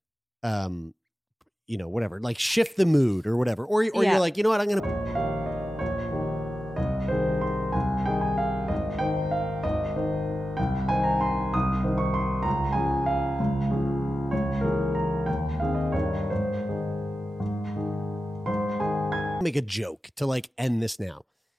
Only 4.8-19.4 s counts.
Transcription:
<<
  \new Staff \with { instrumentName = "Grand piano" } { \time 3/4 \key aes \major \tempo 4 = 187 des''4 f''4 ees''4 | des''2. | ees''4 c''4 c'''4 | aes''4 g''8 aes''8 f''4 |
ees''4 g''4 f''4 | ees''2. | g''4 aes''8 bes''8 c'''4 | ees'''4. des'''8 c'''4 |
bes''4 aes''4 f''4~ | f''2. | des''4 bes'4 bes''4 | g''4 f''8 ees''8 des''4 |
c''2.~ | c''2~ c''8 r8 | <c'' c'''>4 <aes' aes''>4 <aes'' aes'''>4 | }
  \new Staff \with { instrumentName = "Grand piano" } { \clef bass \time 3/4 \key aes \major bes,,4 <ees ees' g'>2 | bes,,4 <ees ees' g'>2 | c,4 <ees ees' aes'>2 | c,4 <ees ees' aes'>2 |
aes,,4 <ees ees' c''>2 | aes,,4 <ees ees' c''>2 | c,4 <ees ees' c''>2 | c,4 <ees ees' c''>2 |
des,4 <f des' aes'>2 | des,4 <f des' aes'>2 | des,4 <fes bes aes'>2 | ees,4 <ees c' aes'>4 <g, ees ees' bes'>4 |
aes,4 <ees ees' aes'>2 | aes,4 <ees ees' aes'>2 | aes,4 <ees ees'>2 | }
>>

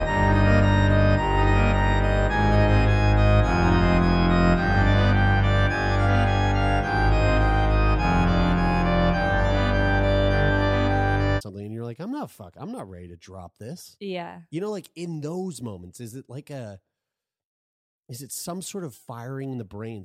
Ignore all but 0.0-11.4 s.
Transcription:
<<
  \new Staff \with { instrumentName = "Pipe organ" } { \time 4/4 \key ees \major \tempo 4 = 106 bes''8 ees''8 bes''8 ees''8 bes''8 ees''8 bes''8 ees''8 | \key g \phrygian aes''8 ees''8 aes''8 ees''8 aes''8 ees''8 aes''8 ees''8 | g''8 d''8 g''8 d''8 aes''8 f''8 aes''8 f''8 | g''8 ees''8 g''8 ees''8 aes''8 d''8 aes''8 d''8 |
g''8 d''8 g''8 d''8 g''8 d''8 g''8 d''8 | }
  \new Staff \with { instrumentName = "Pipe organ" } { \clef bass \time 4/4 \key ees \major << { \tuplet 3/2 { g,8 ees'8 bes8 } r4 \tuplet 3/2 { g,8 ees'8 bes8 } r4 | \key g \phrygian \tuplet 3/2 { aes,8 ees'8 c'8 } r4 \tuplet 3/2 { f,8 ees'8 c'8 } r4 | \tuplet 3/2 { g,8 d'8 b8 } r4 \tuplet 3/2 { g,8 d'8 b8 } r4 | \tuplet 3/2 { aes,4 c'8 } r4 \tuplet 3/2 { f,4 d'8 } r4 |
\tuplet 3/2 { g,8 d'8 b8 } r4 \tuplet 3/2 { d8 d'8 b8 } r4 | } \\ { g,,2 g,,2 | aes,,2 f,,2 | g,,2 g,,2 | aes,,2 f,,2 |
g,,1 | } >> }
>>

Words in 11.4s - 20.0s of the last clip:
something and you're like i'm not fuck i'm not ready to drop this Yeah. you know like in those moments is it like a is it some sort of firing in the brain